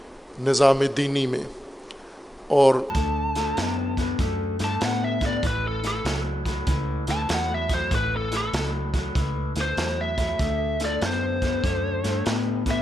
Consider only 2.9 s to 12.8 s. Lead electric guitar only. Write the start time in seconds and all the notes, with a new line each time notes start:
Already playing: A5
4.64 A5
4.85 F#5
5.04 E5
5.26 D5
5.47 B4
5.68 A4
5.88 A4
7.11 A5
7.34 F#5
7.54 E5
7.74 C5
7.95 B4
8.17 A4
8.37 A4
9.61 C5
10.01 E5
10.85 D5
11.05 C5
12.71 E5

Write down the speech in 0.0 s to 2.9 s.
نظام دینی میں۔ اور